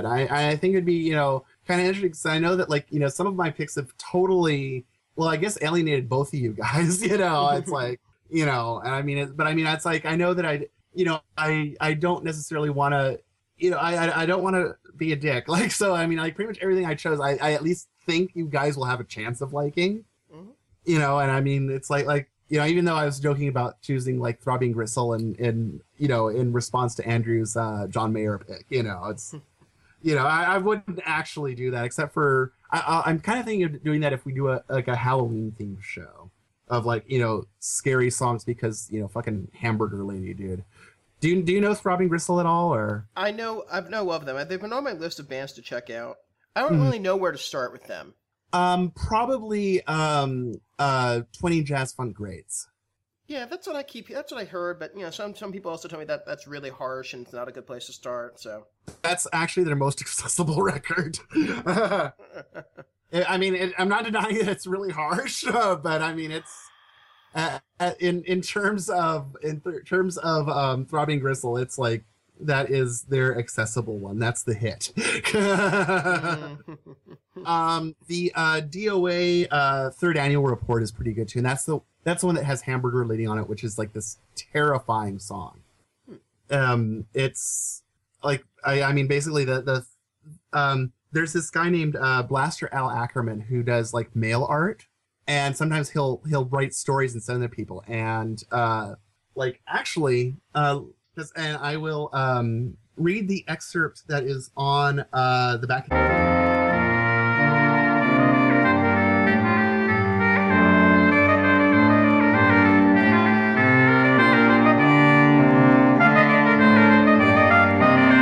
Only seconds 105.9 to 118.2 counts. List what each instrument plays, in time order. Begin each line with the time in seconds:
Already playing: pipe organ D#2 C4 D#4 G4, cello D#2
105.94 oboe A#4
106.08 pipe organ F2 C4 D#4 F4, cello F2, oboe A4
106.72 pipe organ A#2, cello A#2, oboe A#4
107.37 pipe organ D3 A#3 D4 F4, cello D3
108.01 cello C3, pipe organ C3 A#3 D4 F4, oboe D5
108.18 oboe D#5
108.33 oboe D5
108.51 oboe A#4
108.60 pipe organ A#3 D4 G4
108.65 cello G2, pipe organ G2, oboe C5
108.83 oboe A#4
108.96 oboe A4
109.27 cello A2, pipe organ A2, oboe G4
109.44 oboe F4
109.57 oboe G4
109.88 pipe organ G2, cello G2, oboe A4
110.20 oboe A#4
110.37 oboe D5
110.46 pipe organ A3 D4 A4
110.50 cello F#2, pipe organ F#2, oboe C5
111.12 cello G2, pipe organ G2, oboe D5
111.28 oboe D#5
111.44 oboe C5
111.59 oboe D5
111.73 cello A2, pipe organ A2, oboe C5
111.89 oboe D#5
112.04 oboe D5
112.21 oboe A#4
112.30 cello G2, pipe organ A#3 D4 G4, oboe C5
112.35 pipe organ G2
112.51 oboe A#4
112.65 oboe A4
112.96 pipe organ A2, cello A2, oboe G4
113.12 oboe F4
113.26 oboe G4
113.57 cello C3, pipe organ C3, oboe A4
113.88 oboe A#4
114.04 oboe D5
114.13 cello A#2, pipe organ A#3 D4 G4
114.17 pipe organ A#2, oboe C5
114.34 oboe A#4
114.49 oboe C5
114.65 oboe D#5
114.78 cello D3, pipe organ D3, oboe D5
115.39 cello C3, pipe organ C3
115.95 pipe organ A3 D4 A4
115.99 cello D3, pipe organ D3, oboe F5
116.15 oboe D#5
116.29 oboe D5
116.46 oboe A#4
116.59 cello A2, pipe organ A2, oboe C5
116.77 oboe A#4
116.90 oboe C5
117.07 oboe D#5
117.16 cello G2, pipe organ A#3 D4 G4, oboe D5
117.21 pipe organ G2
117.36 oboe D#5
117.50 oboe F5
117.76 cello C3, pipe organ A#3 C4 G4
117.81 pipe organ C3, oboe D#5
117.97 oboe D5
118.11 oboe C5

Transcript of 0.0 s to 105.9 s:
I I think it'd be you know kind of interesting because I know that like you know some of my picks have totally well I guess alienated both of you guys. You know, it's like you know, and I mean, it, but I mean, it's like I know that I you know I I don't necessarily want to you know I I, don't want to be a dick like so I mean like pretty much everything I chose I I at least think you guys will have a chance of liking. You know, and I mean it's like like you know, even though I was joking about choosing like Throbbing Gristle and, and you know, in response to Andrew's uh, John Mayer pick, you know, it's, you know, I, I wouldn't actually do that except for I, I, I'm kind of thinking of doing that if we do a like a Halloween themed show of like you know scary songs because you know fucking Hamburger Lady, dude. Do you do you know Throbbing Gristle at all or? I know I know of them. They've been on my list of bands to check out. I don't really know where to start with them. Um, probably um uh Twenty Jazz Funk Greats. Yeah, that's what I keep. That's what I heard. But you know, some some people also tell me that that's really harsh and it's not a good place to start. So That's actually their most accessible record. I mean, it, I'm not denying that it's really harsh, uh, but I mean, it's uh, uh, in in terms of in th- terms of um, throbbing gristle, it's like that is their accessible one. That's the hit. um, the uh, DOA uh, third annual report is pretty good too, and that's the that's the one that has Hamburger Lady on it, which is like this terrifying song. Um, it's like I, I mean, basically the the um, there's this guy named uh, Blaster Al Ackerman who does like mail art, and sometimes he'll he'll write stories and send them to people. And uh, like actually, uh, 'cause- and I will um, read the excerpt that is on uh, the back of